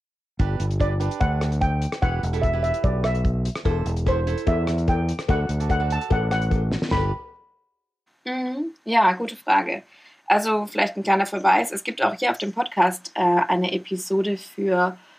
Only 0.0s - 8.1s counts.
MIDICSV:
0, 0, Header, 1, 5, 480
1, 0, Start_track
1, 0, Key_signature, 1, "major"
1, 0, Tempo, 407609
1, 465, Time_signature, 4, 2, 24, 8
1, 9491, End_track
2, 0, Start_track
2, 0, Title_t, "Steel pan"
2, 0, Program_c, 0, 114
2, 950, Note_on_c, 0, 74, 75
2, 1393, Note_off_c, 0, 74, 0
2, 1420, Note_on_c, 0, 78, 86
2, 1868, Note_off_c, 0, 78, 0
2, 1900, Note_on_c, 0, 79, 85
2, 2380, Note_on_c, 0, 78, 91
2, 2396, Note_off_c, 0, 79, 0
2, 2828, Note_off_c, 0, 78, 0
2, 2844, Note_on_c, 0, 76, 80
2, 3079, Note_off_c, 0, 76, 0
2, 3093, Note_on_c, 0, 76, 75
2, 3342, Note_on_c, 0, 74, 69
2, 3346, Note_off_c, 0, 76, 0
2, 3588, Note_on_c, 0, 76, 70
2, 3591, Note_off_c, 0, 74, 0
2, 4034, Note_off_c, 0, 76, 0
2, 4810, Note_on_c, 0, 72, 74
2, 5277, Note_on_c, 0, 76, 77
2, 5293, Note_off_c, 0, 72, 0
2, 5720, Note_off_c, 0, 76, 0
2, 5760, Note_on_c, 0, 79, 80
2, 6244, Note_on_c, 0, 78, 90
2, 6249, Note_off_c, 0, 79, 0
2, 6705, Note_off_c, 0, 78, 0
2, 6719, Note_on_c, 0, 78, 93
2, 6938, Note_off_c, 0, 78, 0
2, 6975, Note_on_c, 0, 81, 90
2, 7187, Note_off_c, 0, 81, 0
2, 7210, Note_on_c, 0, 78, 87
2, 7426, Note_off_c, 0, 78, 0
2, 7441, Note_on_c, 0, 78, 76
2, 7882, Note_off_c, 0, 78, 0
2, 8143, Note_on_c, 0, 83, 70
2, 8369, Note_off_c, 0, 83, 0
2, 9491, End_track
3, 0, Start_track
3, 0, Title_t, "Cavaquinho"
3, 0, Program_c, 1, 24
3, 461, Note_on_c, 1, 62, 65
3, 465, Note_on_c, 1, 67, 59
3, 470, Note_on_c, 1, 71, 62
3, 752, Note_off_c, 1, 62, 0
3, 755, Note_off_c, 1, 67, 0
3, 755, Note_off_c, 1, 71, 0
3, 936, Note_on_c, 1, 62, 52
3, 947, Note_on_c, 1, 67, 45
3, 955, Note_on_c, 1, 71, 56
3, 1089, Note_off_c, 1, 62, 0
3, 1091, Note_off_c, 1, 67, 0
3, 1091, Note_off_c, 1, 71, 0
3, 1176, Note_on_c, 1, 71, 67
3, 1179, Note_on_c, 1, 67, 50
3, 1183, Note_on_c, 1, 62, 58
3, 1758, Note_off_c, 1, 62, 0
3, 1759, Note_off_c, 1, 67, 0
3, 1760, Note_off_c, 1, 71, 0
3, 2381, Note_on_c, 1, 64, 60
3, 2386, Note_on_c, 1, 67, 54
3, 2390, Note_on_c, 1, 71, 59
3, 2599, Note_off_c, 1, 64, 0
3, 2602, Note_off_c, 1, 67, 0
3, 2602, Note_off_c, 1, 71, 0
3, 2743, Note_on_c, 1, 64, 61
3, 2747, Note_on_c, 1, 69, 64
3, 2755, Note_on_c, 1, 67, 51
3, 2886, Note_off_c, 1, 64, 0
3, 2889, Note_off_c, 1, 69, 0
3, 2890, Note_off_c, 1, 67, 0
3, 2982, Note_on_c, 1, 64, 63
3, 2986, Note_on_c, 1, 67, 52
3, 2996, Note_on_c, 1, 71, 54
3, 3559, Note_off_c, 1, 64, 0
3, 3562, Note_off_c, 1, 67, 0
3, 3562, Note_off_c, 1, 71, 0
3, 4296, Note_on_c, 1, 64, 69
3, 4301, Note_on_c, 1, 69, 65
3, 4311, Note_on_c, 1, 72, 67
3, 4591, Note_off_c, 1, 64, 0
3, 4594, Note_off_c, 1, 69, 0
3, 4596, Note_off_c, 1, 72, 0
3, 4786, Note_on_c, 1, 64, 68
3, 4795, Note_on_c, 1, 69, 53
3, 4796, Note_on_c, 1, 72, 68
3, 4935, Note_off_c, 1, 64, 0
3, 4936, Note_off_c, 1, 69, 0
3, 4939, Note_off_c, 1, 72, 0
3, 5028, Note_on_c, 1, 64, 69
3, 5036, Note_on_c, 1, 69, 48
3, 5036, Note_on_c, 1, 72, 74
3, 5608, Note_off_c, 1, 64, 0
3, 5610, Note_off_c, 1, 69, 0
3, 5612, Note_off_c, 1, 72, 0
3, 6231, Note_on_c, 1, 66, 58
3, 6234, Note_on_c, 1, 69, 51
3, 6241, Note_on_c, 1, 74, 62
3, 6447, Note_off_c, 1, 66, 0
3, 6450, Note_off_c, 1, 69, 0
3, 6450, Note_off_c, 1, 74, 0
3, 6594, Note_on_c, 1, 74, 62
3, 6599, Note_on_c, 1, 69, 50
3, 6604, Note_on_c, 1, 66, 53
3, 6735, Note_off_c, 1, 66, 0
3, 6736, Note_off_c, 1, 69, 0
3, 6736, Note_off_c, 1, 74, 0
3, 6829, Note_on_c, 1, 66, 62
3, 6836, Note_on_c, 1, 74, 66
3, 6839, Note_on_c, 1, 69, 49
3, 7405, Note_off_c, 1, 66, 0
3, 7407, Note_off_c, 1, 69, 0
3, 7408, Note_off_c, 1, 74, 0
3, 8144, Note_on_c, 1, 67, 57
3, 8153, Note_on_c, 1, 71, 57
3, 8156, Note_on_c, 1, 74, 65
3, 8370, Note_off_c, 1, 74, 0
3, 8372, Note_off_c, 1, 67, 0
3, 8373, Note_off_c, 1, 71, 0
3, 9491, End_track
4, 0, Start_track
4, 0, Title_t, "Fingered electric bass"
4, 0, Program_c, 2, 33
4, 464, Note_on_c, 2, 31, 82
4, 652, Note_off_c, 2, 31, 0
4, 705, Note_on_c, 2, 31, 67
4, 1268, Note_off_c, 2, 31, 0
4, 1427, Note_on_c, 2, 38, 82
4, 2178, Note_off_c, 2, 38, 0
4, 2383, Note_on_c, 2, 28, 79
4, 2572, Note_off_c, 2, 28, 0
4, 2626, Note_on_c, 2, 28, 70
4, 3190, Note_off_c, 2, 28, 0
4, 3342, Note_on_c, 2, 35, 83
4, 4097, Note_off_c, 2, 35, 0
4, 4299, Note_on_c, 2, 28, 92
4, 4490, Note_off_c, 2, 28, 0
4, 4539, Note_on_c, 2, 28, 75
4, 5107, Note_off_c, 2, 28, 0
4, 5262, Note_on_c, 2, 40, 87
4, 6018, Note_off_c, 2, 40, 0
4, 6228, Note_on_c, 2, 38, 82
4, 6417, Note_off_c, 2, 38, 0
4, 6465, Note_on_c, 2, 38, 70
4, 7031, Note_off_c, 2, 38, 0
4, 7194, Note_on_c, 2, 33, 86
4, 7945, Note_off_c, 2, 33, 0
4, 8143, Note_on_c, 2, 31, 82
4, 8369, Note_off_c, 2, 31, 0
4, 9491, End_track
5, 0, Start_track
5, 0, Title_t, "Drums"
5, 465, Note_on_c, 9, 42, 45
5, 467, Note_on_c, 9, 36, 79
5, 583, Note_off_c, 9, 42, 0
5, 585, Note_off_c, 9, 36, 0
5, 703, Note_on_c, 9, 42, 74
5, 821, Note_off_c, 9, 42, 0
5, 831, Note_on_c, 9, 42, 52
5, 947, Note_on_c, 9, 36, 74
5, 949, Note_off_c, 9, 42, 0
5, 950, Note_on_c, 9, 42, 54
5, 1065, Note_off_c, 9, 36, 0
5, 1067, Note_off_c, 9, 42, 0
5, 1184, Note_on_c, 9, 42, 71
5, 1302, Note_off_c, 9, 42, 0
5, 1310, Note_on_c, 9, 42, 54
5, 1420, Note_off_c, 9, 42, 0
5, 1420, Note_on_c, 9, 42, 54
5, 1425, Note_on_c, 9, 36, 87
5, 1538, Note_off_c, 9, 42, 0
5, 1543, Note_off_c, 9, 36, 0
5, 1665, Note_on_c, 9, 37, 71
5, 1665, Note_on_c, 9, 42, 74
5, 1783, Note_off_c, 9, 37, 0
5, 1783, Note_off_c, 9, 42, 0
5, 1790, Note_on_c, 9, 42, 52
5, 1901, Note_off_c, 9, 42, 0
5, 1901, Note_on_c, 9, 42, 60
5, 1905, Note_on_c, 9, 36, 75
5, 2018, Note_off_c, 9, 42, 0
5, 2023, Note_off_c, 9, 36, 0
5, 2140, Note_on_c, 9, 42, 70
5, 2258, Note_off_c, 9, 42, 0
5, 2265, Note_on_c, 9, 37, 71
5, 2265, Note_on_c, 9, 42, 57
5, 2383, Note_off_c, 9, 37, 0
5, 2383, Note_off_c, 9, 42, 0
5, 2384, Note_on_c, 9, 42, 45
5, 2385, Note_on_c, 9, 36, 84
5, 2501, Note_off_c, 9, 42, 0
5, 2503, Note_off_c, 9, 36, 0
5, 2629, Note_on_c, 9, 42, 68
5, 2747, Note_off_c, 9, 42, 0
5, 2750, Note_on_c, 9, 42, 48
5, 2866, Note_on_c, 9, 36, 72
5, 2868, Note_off_c, 9, 42, 0
5, 2868, Note_on_c, 9, 42, 57
5, 2984, Note_off_c, 9, 36, 0
5, 2986, Note_off_c, 9, 42, 0
5, 3107, Note_on_c, 9, 42, 66
5, 3225, Note_off_c, 9, 42, 0
5, 3226, Note_on_c, 9, 42, 53
5, 3341, Note_off_c, 9, 42, 0
5, 3341, Note_on_c, 9, 42, 47
5, 3343, Note_on_c, 9, 36, 83
5, 3459, Note_off_c, 9, 42, 0
5, 3461, Note_off_c, 9, 36, 0
5, 3579, Note_on_c, 9, 37, 68
5, 3579, Note_on_c, 9, 42, 66
5, 3697, Note_off_c, 9, 37, 0
5, 3697, Note_off_c, 9, 42, 0
5, 3707, Note_on_c, 9, 42, 47
5, 3824, Note_off_c, 9, 42, 0
5, 3825, Note_on_c, 9, 36, 76
5, 3827, Note_on_c, 9, 42, 51
5, 3942, Note_off_c, 9, 36, 0
5, 3944, Note_off_c, 9, 42, 0
5, 4067, Note_on_c, 9, 42, 75
5, 4184, Note_off_c, 9, 42, 0
5, 4187, Note_on_c, 9, 37, 71
5, 4187, Note_on_c, 9, 42, 49
5, 4304, Note_off_c, 9, 37, 0
5, 4304, Note_off_c, 9, 42, 0
5, 4304, Note_on_c, 9, 36, 81
5, 4304, Note_on_c, 9, 42, 47
5, 4307, Note_on_c, 9, 56, 78
5, 4421, Note_off_c, 9, 42, 0
5, 4422, Note_off_c, 9, 36, 0
5, 4425, Note_off_c, 9, 56, 0
5, 4543, Note_on_c, 9, 42, 71
5, 4661, Note_off_c, 9, 42, 0
5, 4668, Note_on_c, 9, 42, 53
5, 4784, Note_on_c, 9, 56, 62
5, 4786, Note_off_c, 9, 42, 0
5, 4787, Note_on_c, 9, 36, 74
5, 4791, Note_on_c, 9, 42, 55
5, 4902, Note_off_c, 9, 56, 0
5, 4905, Note_off_c, 9, 36, 0
5, 4908, Note_off_c, 9, 42, 0
5, 5027, Note_on_c, 9, 42, 67
5, 5145, Note_off_c, 9, 42, 0
5, 5151, Note_on_c, 9, 42, 54
5, 5260, Note_on_c, 9, 56, 75
5, 5261, Note_off_c, 9, 42, 0
5, 5261, Note_on_c, 9, 42, 58
5, 5265, Note_on_c, 9, 36, 92
5, 5377, Note_off_c, 9, 56, 0
5, 5379, Note_off_c, 9, 42, 0
5, 5383, Note_off_c, 9, 36, 0
5, 5502, Note_on_c, 9, 37, 73
5, 5502, Note_on_c, 9, 42, 73
5, 5620, Note_off_c, 9, 37, 0
5, 5620, Note_off_c, 9, 42, 0
5, 5629, Note_on_c, 9, 42, 50
5, 5742, Note_on_c, 9, 56, 64
5, 5744, Note_off_c, 9, 42, 0
5, 5744, Note_on_c, 9, 42, 56
5, 5748, Note_on_c, 9, 36, 80
5, 5860, Note_off_c, 9, 56, 0
5, 5862, Note_off_c, 9, 42, 0
5, 5866, Note_off_c, 9, 36, 0
5, 5990, Note_on_c, 9, 42, 81
5, 6108, Note_off_c, 9, 42, 0
5, 6110, Note_on_c, 9, 37, 68
5, 6110, Note_on_c, 9, 42, 57
5, 6223, Note_on_c, 9, 56, 85
5, 6227, Note_off_c, 9, 37, 0
5, 6227, Note_off_c, 9, 42, 0
5, 6229, Note_on_c, 9, 42, 50
5, 6230, Note_on_c, 9, 36, 90
5, 6341, Note_off_c, 9, 56, 0
5, 6347, Note_off_c, 9, 42, 0
5, 6348, Note_off_c, 9, 36, 0
5, 6467, Note_on_c, 9, 42, 81
5, 6585, Note_off_c, 9, 42, 0
5, 6599, Note_on_c, 9, 42, 53
5, 6706, Note_on_c, 9, 56, 63
5, 6711, Note_on_c, 9, 36, 74
5, 6713, Note_off_c, 9, 42, 0
5, 6713, Note_on_c, 9, 42, 55
5, 6824, Note_off_c, 9, 56, 0
5, 6829, Note_off_c, 9, 36, 0
5, 6831, Note_off_c, 9, 42, 0
5, 6952, Note_on_c, 9, 42, 72
5, 7070, Note_off_c, 9, 42, 0
5, 7081, Note_on_c, 9, 42, 51
5, 7189, Note_on_c, 9, 56, 78
5, 7193, Note_off_c, 9, 42, 0
5, 7193, Note_on_c, 9, 42, 53
5, 7194, Note_on_c, 9, 36, 92
5, 7306, Note_off_c, 9, 56, 0
5, 7311, Note_off_c, 9, 42, 0
5, 7312, Note_off_c, 9, 36, 0
5, 7434, Note_on_c, 9, 37, 70
5, 7434, Note_on_c, 9, 42, 70
5, 7552, Note_off_c, 9, 37, 0
5, 7552, Note_off_c, 9, 42, 0
5, 7557, Note_on_c, 9, 42, 49
5, 7670, Note_on_c, 9, 56, 63
5, 7672, Note_on_c, 9, 36, 78
5, 7673, Note_off_c, 9, 42, 0
5, 7673, Note_on_c, 9, 42, 53
5, 7787, Note_off_c, 9, 56, 0
5, 7790, Note_off_c, 9, 36, 0
5, 7791, Note_off_c, 9, 42, 0
5, 7910, Note_on_c, 9, 38, 54
5, 8028, Note_off_c, 9, 38, 0
5, 8033, Note_on_c, 9, 38, 66
5, 8142, Note_off_c, 9, 38, 0
5, 8142, Note_on_c, 9, 38, 71
5, 8142, Note_on_c, 9, 43, 70
5, 8152, Note_on_c, 9, 56, 75
5, 8260, Note_off_c, 9, 38, 0
5, 8260, Note_off_c, 9, 43, 0
5, 8270, Note_off_c, 9, 56, 0
5, 9491, End_track
0, 0, End_of_file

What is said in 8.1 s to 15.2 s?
Mhm. Ja, gute Frage. Also vielleicht ein kleiner Verweis. Es gibt auch hier auf dem Podcast äh, eine Episode für